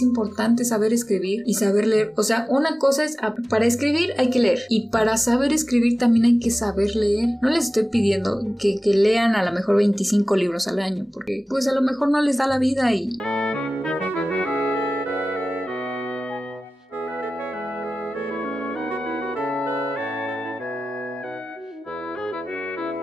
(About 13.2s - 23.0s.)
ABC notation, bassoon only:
X:1
M:2/4
L:1/16
Q:1/4=98
K:E
V:1 name="Bassoon" clef=bass
A,,2 C,,2 D,, F,, E,, F,, | C,,4 F,,4 | B,,6 z2 | E,,8 |
E,,4 D,,4 | C,4 A,,4 | B,,4 B,,2 z2 | E,,2 G,, E,, F,,2 E,,2 |]